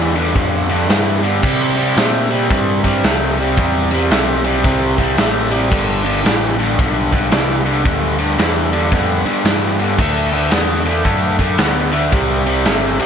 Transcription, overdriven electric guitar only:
0.00 0.13 G2 medium
0.00 0.13 E3 medium
0.15 0.33 G2 medium
0.15 0.34 D3 medium
0.34 0.66 G2 medium
0.34 0.66 D3 medium
0.69 0.87 G2 medium
0.69 0.87 D3 medium
0.89 1.20 G2 medium
0.89 1.20 E3 medium
1.22 1.41 G2 medium
1.22 1.41 D3 medium
1.42 1.73 C3 medium
1.42 1.73 G3 medium
1.76 1.94 C3 medium
1.76 1.95 G3 medium
1.96 2.27 C3 medium
1.96 2.27 A3 loud
2.30 2.48 C3 medium
2.30 2.48 G3 medium
2.50 2.81 C3 medium
2.50 2.81 G3 medium
2.84 3.02 C3 medium
2.84 3.02 G3 medium
3.04 3.35 C3 medium
3.04 3.35 A3 medium
3.38 3.56 C3 medium
3.38 3.56 G3 medium
3.58 3.88 C3 medium
3.58 3.88 G3 medium
3.92 4.10 C3 medium
3.92 4.10 G3 medium
4.11 4.41 C3 medium
4.11 4.42 A3 medium
4.44 4.62 C3 medium
4.44 4.62 G3 medium
4.64 4.95 C3 medium
4.64 4.95 G3 medium
4.97 5.15 C3 medium
4.97 5.16 G3 medium
5.17 5.48 C3 medium
5.17 5.48 A3 medium
5.50 5.68 C3 medium
5.50 5.69 G3 medium
5.70 6.01 G2 medium
5.70 6.01 D3 medium
6.04 6.22 G2 medium
6.04 6.22 D3 medium
6.24 6.55 G2 medium
6.24 6.55 E3 loud
6.59 6.76 G2 medium
6.59 6.76 D3 medium
6.79 7.09 G2 medium
6.79 7.09 D3 medium
7.12 7.29 G2 medium
7.12 7.30 D3 loud
7.31 7.62 G2 medium
7.31 7.62 E3 loud
7.65 7.83 G2 medium
7.65 7.83 D3 medium
7.84 8.15 G2 medium
7.84 8.15 D3 medium
8.18 8.36 G2 medium
8.18 8.36 D3 medium
8.37 8.68 G2 medium
8.37 8.69 E3 medium
8.72 8.90 G2 medium
8.72 8.90 D3 medium
8.93 9.22 G2 medium
8.93 9.23 D3 loud
9.25 9.43 G2 medium
9.25 9.43 D3 medium
9.46 9.76 G2 medium
9.46 9.76 E3 medium
9.79 9.96 G2 medium
9.79 9.97 D3 medium
9.99 10.29 D3 medium
9.99 10.29 A3 loud
10.32 10.50 D3 medium
10.32 10.50 A3 medium
10.51 10.82 D3 medium
10.51 10.82 B3 loud
10.87 11.03 D3 medium
10.87 11.04 A3 medium
11.04 11.35 D3 medium
11.04 11.35 A3 medium
11.39 11.57 D3 medium
11.39 11.57 A3 medium
11.59 11.89 D3 medium
11.59 11.89 B3 medium
11.91 12.09 D3 medium
11.91 12.10 A3 medium
12.12 12.42 C3 medium
12.12 12.42 G3 medium
12.46 12.63 C3 medium
12.46 12.64 G3 medium
12.66 12.96 C3 medium
12.66 12.96 A3 medium
12.99 13.06 C3 medium
12.99 13.06 G3 medium

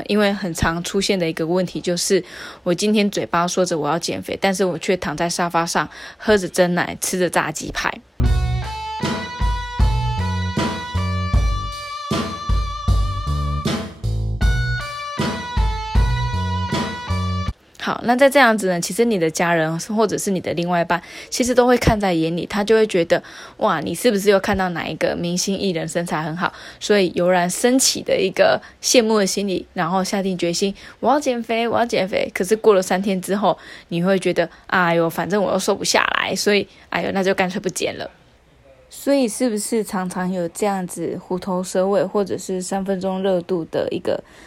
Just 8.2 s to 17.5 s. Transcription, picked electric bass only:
8.25 8.56 B1 medium
9.80 10.10 B1 medium
10.17 10.48 F#2 medium
10.94 11.25 F#2 medium
11.33 11.64 G1 medium
12.88 13.18 G1 medium
13.27 13.57 D2 medium
14.03 14.34 A1 medium
14.42 14.72 B1 medium
15.95 16.26 B1 loud
16.33 16.64 F#2 medium
17.10 17.40 F#2 medium
17.48 17.52 G1 medium

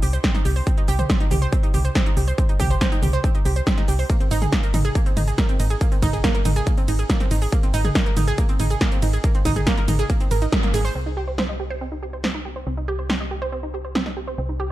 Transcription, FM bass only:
0.02 0.19 C2 medium
0.45 0.62 C2 loud
0.88 1.04 C2 loud
1.31 1.47 C2 medium
1.74 1.90 C2 medium
2.17 2.33 C2 loud
2.60 2.76 C2 loud
3.02 3.19 C2 loud
3.45 3.61 C2 loud
3.88 4.04 C2 medium
4.31 4.47 G#1 loud
4.74 4.90 G#1 loud
5.17 5.33 G#1 medium
5.60 5.76 G#1 loud
6.03 6.19 G#1 loud
6.45 6.62 G#1 loud
6.88 7.04 G#1 medium
7.31 7.47 G#1 loud
7.74 7.90 G#1 loud
8.17 8.33 G#1 loud
8.60 8.76 G#1 medium
9.03 9.19 G#1 loud
9.45 9.62 G#1 loud
9.88 10.04 G#1 medium
10.31 10.47 G#1 loud
10.74 10.90 G#1 loud
10.95 12.65 C2 medium
12.67 14.36 C2 medium
14.38 14.71 C2 medium

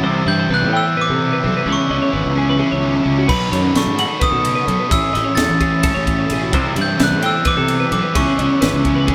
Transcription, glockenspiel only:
0.28 0.52 G6 medium
0.54 0.76 F#6 loud
0.77 0.97 E6 medium
1.01 1.71 D6 loud
1.72 3.04 C#6 medium
3.29 3.72 B5 medium
3.77 4.24 C#6 medium
4.23 4.93 D#6 medium
4.92 5.39 E6 loud
5.35 6.01 A6 loud
6.81 7.02 G6 medium
7.03 7.25 F#6 loud
7.26 7.46 E6 medium
7.47 7.91 D6 loud
7.93 8.16 D6 medium
8.16 9.14 C#6 medium

